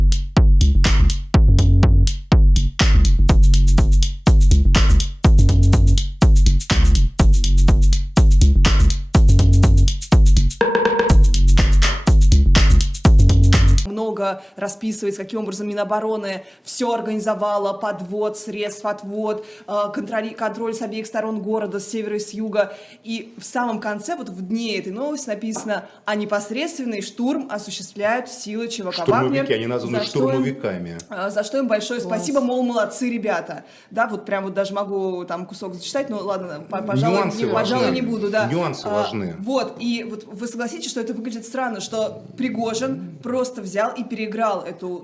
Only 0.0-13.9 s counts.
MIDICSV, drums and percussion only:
0, 0, Header, 1, 2, 480
1, 0, Start_track
1, 0, Tempo, 487805
1, 1321, Time_signature, 4, 2, 24, 8
1, 13634, End_track
2, 0, Start_track
2, 0, Title_t, "Drums"
2, 120, Note_on_c, 9, 42, 92
2, 218, Note_off_c, 9, 42, 0
2, 361, Note_on_c, 9, 36, 116
2, 459, Note_off_c, 9, 36, 0
2, 600, Note_on_c, 9, 42, 93
2, 699, Note_off_c, 9, 42, 0
2, 840, Note_on_c, 9, 39, 99
2, 841, Note_on_c, 9, 36, 120
2, 939, Note_off_c, 9, 36, 0
2, 939, Note_off_c, 9, 39, 0
2, 1080, Note_on_c, 9, 42, 99
2, 1179, Note_off_c, 9, 42, 0
2, 1321, Note_on_c, 9, 36, 125
2, 1419, Note_off_c, 9, 36, 0
2, 1561, Note_on_c, 9, 36, 58
2, 1561, Note_on_c, 9, 42, 91
2, 1659, Note_off_c, 9, 36, 0
2, 1659, Note_off_c, 9, 42, 0
2, 1801, Note_on_c, 9, 36, 118
2, 1899, Note_off_c, 9, 36, 0
2, 2040, Note_on_c, 9, 42, 97
2, 2138, Note_off_c, 9, 42, 0
2, 2281, Note_on_c, 9, 36, 122
2, 2379, Note_off_c, 9, 36, 0
2, 2521, Note_on_c, 9, 42, 95
2, 2619, Note_off_c, 9, 42, 0
2, 2760, Note_on_c, 9, 39, 97
2, 2761, Note_on_c, 9, 36, 121
2, 2859, Note_off_c, 9, 36, 0
2, 2859, Note_off_c, 9, 39, 0
2, 3000, Note_on_c, 9, 42, 92
2, 3098, Note_off_c, 9, 42, 0
2, 3241, Note_on_c, 9, 36, 120
2, 3241, Note_on_c, 9, 69, 58
2, 3339, Note_off_c, 9, 36, 0
2, 3339, Note_off_c, 9, 69, 0
2, 3378, Note_on_c, 9, 69, 39
2, 3477, Note_off_c, 9, 69, 0
2, 3481, Note_on_c, 9, 42, 91
2, 3579, Note_off_c, 9, 42, 0
2, 3619, Note_on_c, 9, 69, 28
2, 3717, Note_off_c, 9, 69, 0
2, 3721, Note_on_c, 9, 36, 122
2, 3722, Note_on_c, 9, 69, 57
2, 3819, Note_off_c, 9, 36, 0
2, 3820, Note_off_c, 9, 69, 0
2, 3859, Note_on_c, 9, 69, 39
2, 3957, Note_off_c, 9, 69, 0
2, 3961, Note_on_c, 9, 42, 92
2, 4060, Note_off_c, 9, 42, 0
2, 4201, Note_on_c, 9, 36, 115
2, 4202, Note_on_c, 9, 69, 59
2, 4299, Note_off_c, 9, 36, 0
2, 4300, Note_off_c, 9, 69, 0
2, 4339, Note_on_c, 9, 69, 42
2, 4438, Note_off_c, 9, 69, 0
2, 4441, Note_on_c, 9, 42, 82
2, 4539, Note_off_c, 9, 42, 0
2, 4681, Note_on_c, 9, 36, 116
2, 4681, Note_on_c, 9, 39, 100
2, 4681, Note_on_c, 9, 69, 57
2, 4779, Note_off_c, 9, 36, 0
2, 4780, Note_off_c, 9, 39, 0
2, 4780, Note_off_c, 9, 69, 0
2, 4818, Note_on_c, 9, 69, 41
2, 4917, Note_off_c, 9, 69, 0
2, 4921, Note_on_c, 9, 42, 88
2, 5020, Note_off_c, 9, 42, 0
2, 5161, Note_on_c, 9, 36, 116
2, 5161, Note_on_c, 9, 69, 62
2, 5259, Note_off_c, 9, 36, 0
2, 5259, Note_off_c, 9, 69, 0
2, 5299, Note_on_c, 9, 69, 40
2, 5397, Note_off_c, 9, 69, 0
2, 5401, Note_on_c, 9, 36, 54
2, 5401, Note_on_c, 9, 42, 88
2, 5499, Note_off_c, 9, 36, 0
2, 5500, Note_off_c, 9, 42, 0
2, 5539, Note_on_c, 9, 69, 27
2, 5637, Note_off_c, 9, 69, 0
2, 5641, Note_on_c, 9, 36, 107
2, 5641, Note_on_c, 9, 69, 61
2, 5739, Note_off_c, 9, 36, 0
2, 5740, Note_off_c, 9, 69, 0
2, 5779, Note_on_c, 9, 69, 41
2, 5877, Note_off_c, 9, 69, 0
2, 5881, Note_on_c, 9, 42, 84
2, 5979, Note_off_c, 9, 42, 0
2, 6121, Note_on_c, 9, 36, 112
2, 6121, Note_on_c, 9, 69, 61
2, 6219, Note_off_c, 9, 36, 0
2, 6219, Note_off_c, 9, 69, 0
2, 6259, Note_on_c, 9, 69, 41
2, 6357, Note_off_c, 9, 69, 0
2, 6360, Note_on_c, 9, 42, 86
2, 6459, Note_off_c, 9, 42, 0
2, 6499, Note_on_c, 9, 69, 28
2, 6597, Note_off_c, 9, 69, 0
2, 6600, Note_on_c, 9, 36, 110
2, 6601, Note_on_c, 9, 39, 92
2, 6601, Note_on_c, 9, 69, 58
2, 6699, Note_off_c, 9, 36, 0
2, 6700, Note_off_c, 9, 39, 0
2, 6700, Note_off_c, 9, 69, 0
2, 6739, Note_on_c, 9, 69, 43
2, 6837, Note_off_c, 9, 69, 0
2, 6841, Note_on_c, 9, 42, 88
2, 6939, Note_off_c, 9, 42, 0
2, 7080, Note_on_c, 9, 36, 116
2, 7081, Note_on_c, 9, 69, 66
2, 7179, Note_off_c, 9, 36, 0
2, 7179, Note_off_c, 9, 69, 0
2, 7219, Note_on_c, 9, 69, 44
2, 7317, Note_off_c, 9, 69, 0
2, 7321, Note_on_c, 9, 42, 85
2, 7419, Note_off_c, 9, 42, 0
2, 7458, Note_on_c, 9, 69, 29
2, 7557, Note_off_c, 9, 69, 0
2, 7560, Note_on_c, 9, 36, 109
2, 7561, Note_on_c, 9, 69, 65
2, 7659, Note_off_c, 9, 36, 0
2, 7659, Note_off_c, 9, 69, 0
2, 7699, Note_on_c, 9, 69, 40
2, 7797, Note_off_c, 9, 69, 0
2, 7801, Note_on_c, 9, 42, 85
2, 7899, Note_off_c, 9, 42, 0
2, 8040, Note_on_c, 9, 69, 62
2, 8041, Note_on_c, 9, 36, 109
2, 8138, Note_off_c, 9, 69, 0
2, 8139, Note_off_c, 9, 36, 0
2, 8178, Note_on_c, 9, 69, 43
2, 8276, Note_off_c, 9, 69, 0
2, 8280, Note_on_c, 9, 42, 79
2, 8378, Note_off_c, 9, 42, 0
2, 8520, Note_on_c, 9, 39, 98
2, 8520, Note_on_c, 9, 69, 64
2, 8521, Note_on_c, 9, 36, 110
2, 8618, Note_off_c, 9, 39, 0
2, 8618, Note_off_c, 9, 69, 0
2, 8619, Note_off_c, 9, 36, 0
2, 8658, Note_on_c, 9, 69, 43
2, 8757, Note_off_c, 9, 69, 0
2, 8761, Note_on_c, 9, 42, 89
2, 8859, Note_off_c, 9, 42, 0
2, 9001, Note_on_c, 9, 36, 114
2, 9001, Note_on_c, 9, 69, 64
2, 9099, Note_off_c, 9, 36, 0
2, 9099, Note_off_c, 9, 69, 0
2, 9138, Note_on_c, 9, 69, 44
2, 9237, Note_off_c, 9, 69, 0
2, 9240, Note_on_c, 9, 42, 91
2, 9241, Note_on_c, 9, 36, 53
2, 9339, Note_off_c, 9, 36, 0
2, 9339, Note_off_c, 9, 42, 0
2, 9378, Note_on_c, 9, 69, 29
2, 9477, Note_off_c, 9, 69, 0
2, 9481, Note_on_c, 9, 36, 113
2, 9481, Note_on_c, 9, 69, 66
2, 9579, Note_off_c, 9, 36, 0
2, 9579, Note_off_c, 9, 69, 0
2, 9618, Note_on_c, 9, 69, 41
2, 9717, Note_off_c, 9, 69, 0
2, 9721, Note_on_c, 9, 42, 90
2, 9819, Note_off_c, 9, 42, 0
2, 9858, Note_on_c, 9, 69, 31
2, 9957, Note_off_c, 9, 69, 0
2, 9960, Note_on_c, 9, 69, 63
2, 9961, Note_on_c, 9, 36, 116
2, 10059, Note_off_c, 9, 36, 0
2, 10059, Note_off_c, 9, 69, 0
2, 10098, Note_on_c, 9, 69, 44
2, 10197, Note_off_c, 9, 69, 0
2, 10200, Note_on_c, 9, 42, 89
2, 10299, Note_off_c, 9, 42, 0
2, 10338, Note_on_c, 9, 69, 30
2, 10436, Note_off_c, 9, 69, 0
2, 10440, Note_on_c, 9, 37, 62
2, 10538, Note_off_c, 9, 37, 0
2, 10578, Note_on_c, 9, 37, 62
2, 10676, Note_off_c, 9, 37, 0
2, 10680, Note_on_c, 9, 37, 86
2, 10779, Note_off_c, 9, 37, 0
2, 10818, Note_on_c, 9, 37, 79
2, 10916, Note_off_c, 9, 37, 0
2, 10921, Note_on_c, 9, 36, 123
2, 10921, Note_on_c, 9, 69, 69
2, 11019, Note_off_c, 9, 36, 0
2, 11019, Note_off_c, 9, 69, 0
2, 11058, Note_on_c, 9, 69, 45
2, 11157, Note_off_c, 9, 69, 0
2, 11161, Note_on_c, 9, 42, 88
2, 11259, Note_off_c, 9, 42, 0
2, 11298, Note_on_c, 9, 69, 30
2, 11397, Note_off_c, 9, 69, 0
2, 11401, Note_on_c, 9, 36, 117
2, 11401, Note_on_c, 9, 39, 93
2, 11401, Note_on_c, 9, 69, 65
2, 11499, Note_off_c, 9, 39, 0
2, 11499, Note_off_c, 9, 69, 0
2, 11500, Note_off_c, 9, 36, 0
2, 11538, Note_on_c, 9, 69, 45
2, 11637, Note_off_c, 9, 69, 0
2, 11641, Note_on_c, 9, 39, 67
2, 11641, Note_on_c, 9, 42, 90
2, 11739, Note_off_c, 9, 39, 0
2, 11739, Note_off_c, 9, 42, 0
2, 11881, Note_on_c, 9, 36, 123
2, 11881, Note_on_c, 9, 69, 67
2, 11979, Note_off_c, 9, 36, 0
2, 11979, Note_off_c, 9, 69, 0
2, 12019, Note_on_c, 9, 69, 45
2, 12118, Note_off_c, 9, 69, 0
2, 12122, Note_on_c, 9, 42, 88
2, 12220, Note_off_c, 9, 42, 0
2, 12361, Note_on_c, 9, 36, 118
2, 12361, Note_on_c, 9, 39, 99
2, 12361, Note_on_c, 9, 69, 63
2, 12460, Note_off_c, 9, 36, 0
2, 12460, Note_off_c, 9, 39, 0
2, 12460, Note_off_c, 9, 69, 0
2, 12499, Note_on_c, 9, 69, 44
2, 12598, Note_off_c, 9, 69, 0
2, 12601, Note_on_c, 9, 42, 96
2, 12700, Note_off_c, 9, 42, 0
2, 12739, Note_on_c, 9, 69, 30
2, 12838, Note_off_c, 9, 69, 0
2, 12841, Note_on_c, 9, 36, 126
2, 12842, Note_on_c, 9, 69, 66
2, 12940, Note_off_c, 9, 36, 0
2, 12940, Note_off_c, 9, 69, 0
2, 12979, Note_on_c, 9, 69, 43
2, 13078, Note_off_c, 9, 69, 0
2, 13081, Note_on_c, 9, 36, 63
2, 13081, Note_on_c, 9, 42, 91
2, 13180, Note_off_c, 9, 36, 0
2, 13180, Note_off_c, 9, 42, 0
2, 13219, Note_on_c, 9, 69, 29
2, 13318, Note_off_c, 9, 69, 0
2, 13321, Note_on_c, 9, 36, 127
2, 13321, Note_on_c, 9, 39, 95
2, 13321, Note_on_c, 9, 69, 63
2, 13419, Note_off_c, 9, 39, 0
2, 13419, Note_off_c, 9, 69, 0
2, 13420, Note_off_c, 9, 36, 0
2, 13459, Note_on_c, 9, 69, 41
2, 13557, Note_off_c, 9, 69, 0
2, 13561, Note_on_c, 9, 42, 97
2, 13634, Note_off_c, 9, 42, 0
2, 13634, End_track
0, 0, End_of_file